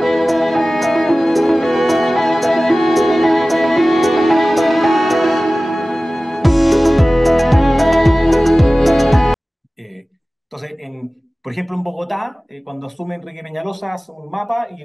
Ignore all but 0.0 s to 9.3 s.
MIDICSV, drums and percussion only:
0, 0, Header, 1, 2, 480
1, 0, Start_track
1, 0, Key_signature, 4, "major"
1, 0, Tempo, 535714
1, 18, Time_signature, 4, 2, 24, 8
1, 8370, End_track
2, 0, Start_track
2, 0, Title_t, "Drums"
2, 256, Note_on_c, 9, 82, 56
2, 346, Note_off_c, 9, 82, 0
2, 735, Note_on_c, 9, 82, 61
2, 824, Note_off_c, 9, 82, 0
2, 1216, Note_on_c, 9, 82, 61
2, 1305, Note_off_c, 9, 82, 0
2, 1697, Note_on_c, 9, 82, 56
2, 1787, Note_off_c, 9, 82, 0
2, 2172, Note_on_c, 9, 82, 63
2, 2262, Note_off_c, 9, 82, 0
2, 2655, Note_on_c, 9, 82, 62
2, 2745, Note_off_c, 9, 82, 0
2, 3137, Note_on_c, 9, 82, 64
2, 3226, Note_off_c, 9, 82, 0
2, 3614, Note_on_c, 9, 82, 58
2, 3704, Note_off_c, 9, 82, 0
2, 4096, Note_on_c, 9, 82, 68
2, 4186, Note_off_c, 9, 82, 0
2, 4574, Note_on_c, 9, 82, 66
2, 4664, Note_off_c, 9, 82, 0
2, 5776, Note_on_c, 9, 36, 103
2, 5780, Note_on_c, 9, 49, 102
2, 5780, Note_on_c, 9, 82, 33
2, 5866, Note_off_c, 9, 36, 0
2, 5870, Note_off_c, 9, 49, 0
2, 5870, Note_off_c, 9, 82, 0
2, 6018, Note_on_c, 9, 82, 71
2, 6108, Note_off_c, 9, 82, 0
2, 6139, Note_on_c, 9, 82, 40
2, 6228, Note_off_c, 9, 82, 0
2, 6257, Note_on_c, 9, 36, 100
2, 6259, Note_on_c, 9, 82, 33
2, 6347, Note_off_c, 9, 36, 0
2, 6349, Note_off_c, 9, 82, 0
2, 6500, Note_on_c, 9, 82, 75
2, 6589, Note_off_c, 9, 82, 0
2, 6621, Note_on_c, 9, 82, 42
2, 6711, Note_off_c, 9, 82, 0
2, 6737, Note_on_c, 9, 36, 106
2, 6740, Note_on_c, 9, 82, 31
2, 6827, Note_off_c, 9, 36, 0
2, 6830, Note_off_c, 9, 82, 0
2, 6978, Note_on_c, 9, 82, 75
2, 7068, Note_off_c, 9, 82, 0
2, 7099, Note_on_c, 9, 82, 42
2, 7189, Note_off_c, 9, 82, 0
2, 7217, Note_on_c, 9, 36, 110
2, 7218, Note_on_c, 9, 82, 31
2, 7307, Note_off_c, 9, 36, 0
2, 7308, Note_off_c, 9, 82, 0
2, 7457, Note_on_c, 9, 82, 70
2, 7546, Note_off_c, 9, 82, 0
2, 7580, Note_on_c, 9, 82, 42
2, 7669, Note_off_c, 9, 82, 0
2, 7698, Note_on_c, 9, 36, 114
2, 7699, Note_on_c, 9, 82, 32
2, 7787, Note_off_c, 9, 36, 0
2, 7789, Note_off_c, 9, 82, 0
2, 7940, Note_on_c, 9, 82, 82
2, 8030, Note_off_c, 9, 82, 0
2, 8059, Note_on_c, 9, 82, 42
2, 8148, Note_off_c, 9, 82, 0
2, 8177, Note_on_c, 9, 36, 96
2, 8179, Note_on_c, 9, 82, 36
2, 8267, Note_off_c, 9, 36, 0
2, 8268, Note_off_c, 9, 82, 0
2, 8370, End_track
0, 0, End_of_file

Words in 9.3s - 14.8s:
Eh, entonces, en, por ejemplo, en Bogotá, eh, cuando asume Enrique Peñalosa, hace un mapa y